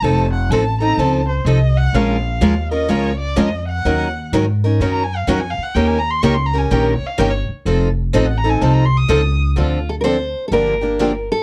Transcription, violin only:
X:1
M:4/4
L:1/16
Q:"Swing" 1/4=126
K:Fphr
V:1 name="Violin"
=a2 g2 a2 b2 a2 c2 e2 g2 | f6 e2 d2 =d2 e2 g2- | g4 z4 z b a f g a f g | =g a b c' d' c' b a g B d f g d z2 |
z4 e g b a =a b c' e'4 z | [K:Dm] z16 |]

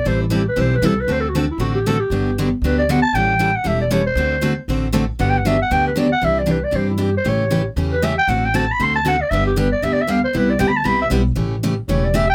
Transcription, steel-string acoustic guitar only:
X:1
M:4/4
L:1/8
Q:"Swing" 1/4=233
K:G
V:1 name="Steel-string acoustic guitar"
[E,G,CEA] z [E,G,CEA] z [E,G,CEA] z [E,G,CEA] z | [D,A,CFA] z [D,A,CFA] z [D,A,CFA] z [D,A,CFA] z | [D,F,B,DG] z [D,F,B,DG] z [D,F,B,DG] z [D,F,B,DG] z | [E,G,^CEA] z [E,G,CEA] z [E,G,CEA] z [E,G,CEA] z |
[D,A,CFA] z [D,A,CFA] z [D,A,CFA] z [D,A,CFA] z | [D,F,B,DG] z [D,F,B,DG] z [D,F,B,DG] z [D,F,B,DG] z | [K:C] [C,E,DG] z [C,E,DG] z [C,E,DG] z [C,E,DG] z | [^C,E,A,^CG] z [C,E,A,CG] z [C,E,A,CG] z [C,E,A,CG] z |
[D,A,C^FA] z [D,A,CFA] z [D,A,CFA] z [D,A,CFA] z | [D,G,B,DG] z [D,G,B,DG] z [D,G,B,DG] z [D,G,B,DG] z | [C,G,B,EG] z [C,G,B,EG] z [C,G,B,EG] z [C,G,B,EG] z | [^C,E,A,^CG] z [C,E,A,CG] z [C,E,A,CG] z [C,E,A,CG] z |]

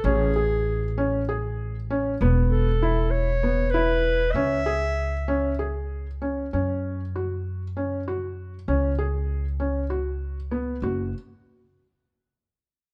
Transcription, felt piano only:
X:1
M:7/8
L:1/8
Q:1/4=98
K:F#m
V:1 name="Felt piano"
C G2 C G2 C | B,2 E2 B, E2 | C G2 C G2 C | C2 F2 C F2 |
C G2 C F2 B, | F z6 |]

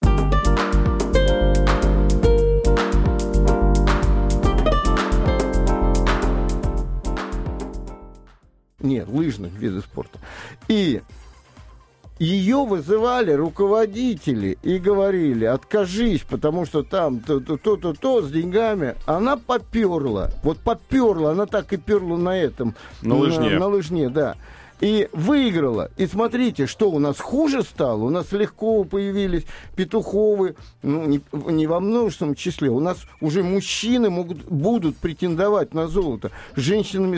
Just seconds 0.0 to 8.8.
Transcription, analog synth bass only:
X:1
M:4/4
L:1/16
Q:1/4=109
K:Gm
V:1 name="Analog synth bass" clef=bass
G,,,2 z G,,, z G,,, z2 G,,, z G,,,2 z G,,,2 z | G,,,2 z G,,, z G,,, z2 G,,, z G,,,2 z G,,,2 z | F,,,2 z F,,, z F,,, z2 F,,, z F,,,2 z F,,,2 z | F,,,2 z F,,, z F,,, z2 F,,, z F,,,2 z F,,,2 z |]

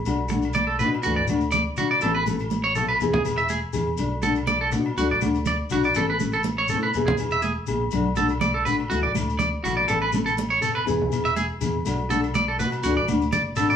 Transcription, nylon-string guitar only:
X:1
M:4/4
L:1/8
Q:1/4=122
K:A
V:1 name="Nylon-string guitar"
[A,DF] [DF] z [DF] [E,A,DF] [A,DF] z [A,D] | [E,B,CA] [B,CA] z [B,A] [E,B,EG] [B,E] z [B,EG] | [A,D] [DF] z [DF] [A,D] [A,DF] z [A,DF] | [E,B,CA] [CA] z [B,CA] [E,B,EG] [EG] z [B,EG] |
[F,A,DF] [A,DF] z [A,DF] [E,A,EF] [A,E] z [A,EF] | [E,B,CA] [B,CA] z [B,A] [E,B,EG] [B,EG] z [B,EG] | [A,DF] [DF] z F [E,A,D] [A,DF] z [A,DF] |]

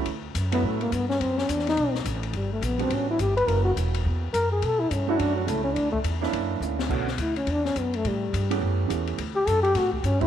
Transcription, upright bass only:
X:1
M:4/4
L:1/8
Q:"Swing" 1/4=210
K:Bm
V:1 name="Upright bass" clef=bass
D,,2 F,,2 A,,2 G,,2 | F,,2 E,,2 B,,,2 A,,,2 | G,,,2 ^A,,,2 =A,,,2 G,,,2 | F,,,2 E,,,2 E,,2 F,,2 |
B,,2 G,,2 F,,2 C,,2 | D,,2 E,,2 F,,2 D,,2 | B,,,2 D,,2 E,,2 F,,2 | A,,2 G,,2 F,,2 E,,2 |
D,,2 F,,2 A,,2 G,,2 |]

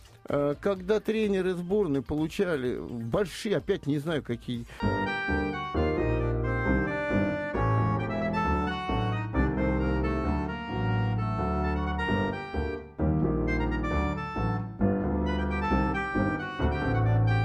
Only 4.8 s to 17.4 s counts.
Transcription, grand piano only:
X:1
M:4/4
L:1/8
Q:1/4=133
K:Gm
V:1 name="Grand piano" clef=bass
[G,,,G,,G,B,DA] z [D,,D,G,B,DA] z [E,,E,F,B,EG] [B,,,B,,F,B,EG]3 | [C,,C,E,CDG] z [G,,,G,,E,CDG] z [A,,,A,,=E,A,^CG] [=E,,,=E,,E,A,CG]3 | [D,,D,^F,A,DA] z [A,,,A,,F,A,DA] z [C,,C,E,A,CA] [C,,C,E,A,CA]3 | [D,,D,^F,A,^F] z [A,,,D,F,F]3 [D,,D,F,A,F]3 |
[G,,,G,,D,A,B,G] z [D,,D,A,B,G] z [E,,E,G,B,G] [B,,,B,,E,G,B,G]3 | [D,,D,^F,A,^F] z [A,,,A,,D,F,A,F] z [G,,,G,,D,G,=B,=F] [D,,D,G,B,F]3 | [C,,C,E,G,CG] z [G,,,G,,E,G,CG] z [D,,D,A,C^F] [A,,,A,,D,A,CF]3 |]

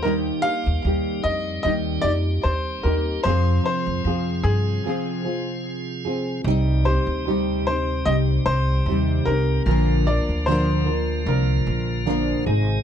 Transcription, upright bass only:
X:1
M:4/4
L:1/16
Q:"Swing 16ths" 1/4=75
K:Cm
V:1 name="Upright bass" clef=bass
E,,2 z E,, E,,2 F,,2 E,,2 F,,2 E,,2 E,,2 | F,,2 z F,, F,,2 G,,2 z8 | C,,3 D,,4- D,, C,,2 C,,2 E,,2 C,,2 | B,,,3 D,,4- D,, C,,2 B,,,4 A,,,2 |]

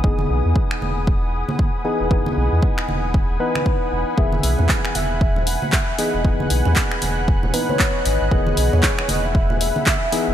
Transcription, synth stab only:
X:1
M:4/4
L:1/8
Q:"Swing 16ths" 1/4=116
K:E
V:1 name="Synth stab"
[E,B,DG]6- [E,B,DG] [E,B,DG] | [E,B,DG]4- [E,B,DG] [E,B,DB]3 | [D,E,B,G]6- [D,E,B,G] [E,B,DG] | [E,B,DG]4- [E,B,DG] [E,B,DB]3 |
[D,E,B,G]6- [D,E,B,G] [E,B,DG] |]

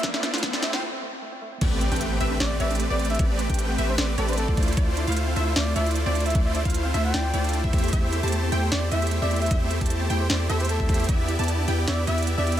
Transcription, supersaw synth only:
X:1
M:4/4
L:1/16
Q:"Swing 16ths" 1/4=152
K:Am
V:1 name="Supersaw synth"
[A,EFcd]3 [A,EFcf] [A,EFc]3 [A,EFcf] z8 | [A,CGBd]3 [A,CGBg]3 [A,CGBe]2 [A,CGBd]2 [A,CGBd]3 [A,CGBd]3 | [A,GBd]3 [A,CGBg]3 [A,CGBe]2 [A,CGBd]2 [A,CGBd]3 [A,EFcd]3 | [A,EFc]3 [A,EFcf]3 [A,EFce]2 [A,EFcd]2 [A,EFcd]3 [A,EFcd]3 |
[A,EFcd]3 [A,EFcf]3 [A,EFce]2 [A,EFc]2 [A,EFcd]3 [A,EGce]3 | [A,EGce]3 [A,EGca]3 [A,EGcg]2 [A,EGcd]2 [A,EGce]3 [A,EGce]3 | [A,EGce]3 [A,EGca]3 [A,EGcg]2 [A,EGcd]2 [A,EGce]3 [A,EGce]3 | [B,EGde]3 [B,EGda]3 [B,EGdg]2 [B,EGde]2 [B,EGde]3 [B,EGde]3 |]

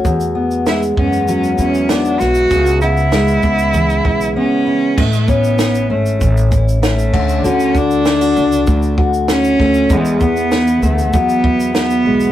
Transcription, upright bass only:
X:1
M:4/4
L:1/8
Q:1/4=98
K:A
V:1 name="Upright bass" clef=bass
E,,3 F,,2 E,,2 B,,, | C,,3 C,,2 B,,, z2 | A,,,3 G,,, A,,,3 D,, | D,,3 C,, D,,3 D,, |
E,,3 D,, E,,3 B,,, |]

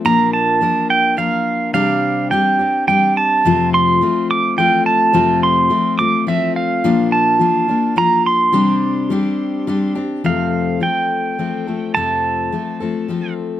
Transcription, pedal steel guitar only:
X:1
M:3/4
L:1/8
Q:1/4=106
K:F
V:1 name="Pedal steel guitar"
b a2 g f2 | f2 g2 g a- | a c'2 d' g a- | a c'2 d' e f- |
f a3 b c'- | c'4- c' z | f2 g4 | a4- a z |]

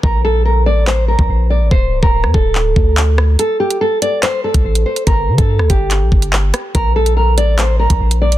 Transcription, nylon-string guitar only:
X:1
M:4/4
L:1/16
Q:1/4=143
K:Bblyd
V:1 name="Nylon-string guitar"
B2 A2 B2 d2 c2 B4 d2 | c3 B3 A8- A2 | A2 G2 A2 d2 c2 A4 c2 | B3 A3 G8- G2 |
B2 A2 B2 d2 c2 B4 d2 |]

